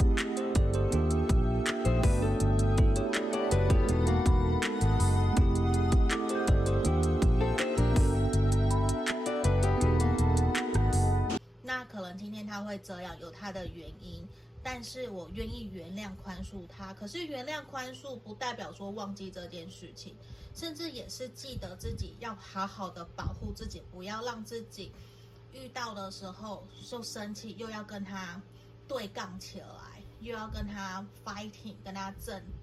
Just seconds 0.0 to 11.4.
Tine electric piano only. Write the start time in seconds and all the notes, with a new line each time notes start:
Already playing: A3 C4 E4 G4
0.37 G4 C5
0.56 A4 D5
0.75 G4 C5
0.91 A#3 D4 F4
0.95 G4
1.99 A3 B3
2.05 D4 F#4
2.78 E4 A4
2.96 G4 C#5
3.15 A4 D5
3.33 G4 C#5
3.52 F#4 B4
3.70 E4 A4
3.84 G#3 B3
3.90 D#4 F#4
5.33 A3 C4
5.38 E4 G4
6.11 E4 A4
6.30 G4 C5
6.48 A4 D5
6.66 G4 C5
6.83 A#3 D4 F4
6.87 G4
7.92 B3 D4
7.98 F#4 A4
9.77 B3 D#4
9.83 F#4 G#4
11.26 F2 A3
11.30 C4 E4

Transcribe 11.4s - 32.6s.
那可能今天他会这样，有他的原因，但是我愿意原谅宽恕他。可是原谅宽恕不代表说忘记这件事情，甚至也是记得自己要好好的保护自己，不要让自己遇到的时候就生气，又要跟他 对杠起来，又要跟他 fighting，跟他争